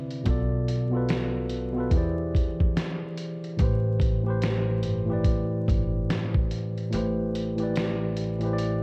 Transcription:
Already playing: D3 C4 E4 B4 D5
0.11 closed hi-hat
0.23 B1 B2 B3 F4, kick, closed hi-hat
0.29 A4 D5
0.68 closed hi-hat
0.90 B2 B3 F4
0.95 A4 B4
1.09 snare, closed hi-hat
1.50 closed hi-hat
1.73 B2 B3 F4
1.78 A4 B4
1.90 E2 E3 E4 G4, kick, closed hi-hat
1.95 G#4 C5 D5
2.35 kick, closed hi-hat
2.60 F2, kick
2.77 snare, closed hi-hat
3.17 closed hi-hat
3.44 closed hi-hat
3.57 A1 A2 E3 G4, kick, closed hi-hat
3.62 B4 C5
4.00 kick, closed hi-hat
4.23 A2 E3 G4
4.28 B4 C5
4.42 snare, closed hi-hat
4.83 G1, closed hi-hat
5.06 A2 E3 G4
5.11 B4 D5
5.24 kick, closed hi-hat
5.68 G1, kick, closed hi-hat
6.10 snare, closed hi-hat
6.34 kick
6.51 closed hi-hat
6.78 closed hi-hat
6.90 A2 E3 G4, closed hi-hat
6.94 A1 B4 C5
7.35 closed hi-hat
7.56 A2 E3 G4, closed hi-hat
7.62 B4 D5
7.76 snare, closed hi-hat
8.17 closed hi-hat
8.39 A2 E3 G4, closed hi-hat
8.45 B4 C5
8.53 D5
8.58 closed hi-hat

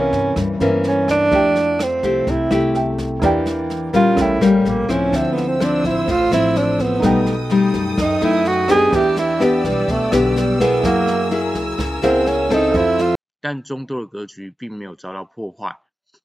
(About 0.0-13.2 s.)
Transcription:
Already playing: C3 E3 A#3 C#4 A#4 C5 E5
0.13 G2, kick, snare
0.36 G2, kick, cross-stick, snare
0.59 G2 E3 A#3 C#4 A#4 C5 E5, snare
0.84 C#4, snare
1.08 D4, kick, cross-stick, snare
1.31 F2 F3 A3 E4 G4 A4 E5, kick, snare
1.35 G5
1.56 snare
1.79 C4, cross-stick, snare
2.03 C2 A3 E4 G4, kick, snare
2.27 C2 C3 E4, kick, snare
2.51 C2 A3 E4 G4, cross-stick, snare
2.74 A4 E5 G5, snare
2.98 kick, snare
3.20 E2 E3 A#3 D4 E4 A#4, kick, cross-stick, snare
3.24 G4 D5 G5
3.46 snare
3.70 snare
3.93 A#2 G3 A#3 C#4 F4, kick, snare
4.15 A1 A2 C#4 A4 A#4, kick, cross-stick, snare
4.21 E4 G5
4.41 A1 G3 A#3 C#4, snare
4.65 A#1 A#3, snare
4.88 C#2 F3 C4 C#4 E4, kick, cross-stick, snare
5.10 D2 D3 D4 C5 E6, kick, snare
5.15 C4 E5
5.32 B3
5.37 snare
5.48 C4
5.60 F3 C4 D4 E4, cross-stick, snare
5.84 A1 E4, kick, snare
6.08 A1 A2 F4, kick, snare
6.32 A1 F3 C4 E4, cross-stick, snare
6.55 D4, snare
6.79 B3, kick, snare
7.00 B1 B2 G3 D#4 A4 G5 D#6, kick, cross-stick, snare
7.04 A3 D#4 B4 G5
7.26 snare
7.50 G3 A3 D#4, snare
7.74 F#2, kick, snare
7.97 F#2 D#4, kick, cross-stick, snare
8.21 F#2 A3 D#4 E4, snare
8.45 F#4, snare
8.68 B3 D4 D#4 G4 G#4 A4 B4 G5, kick, cross-stick, snare
8.90 E2 E3 D4 G4 B4 D5 E6, kick, snare
8.95 G4 E5
9.16 E4, snare
9.40 B3 D4 G4, cross-stick, snare
9.64 B1 G3, kick, snare
9.88 B1 B2 A3, kick, snare
10.12 B1 D3 B3 D4 G4, cross-stick, snare
10.36 G3, snare
10.60 A#3 B3 E4 G#4, kick, snare
10.80 F#2 F#3 E4 G#4 A#4 G#5, kick, cross-stick, snare
10.85 A#3 A#4 F#5
11.07 snare
11.31 A#3 E4 G#4, snare
11.55 C#2, kick, snare
11.78 C#2 C#3, kick, cross-stick, snare
12.02 C#2 A#3 C4 E4 G#4 A#4 F#5, snare
12.26 C#4, snare
12.50 C4 D#4 E4 A4, kick, cross-stick, snare
12.71 F2 F3 A4 E5, kick, snare
12.75 E4 F4 C5 E5
12.98 F4, snare

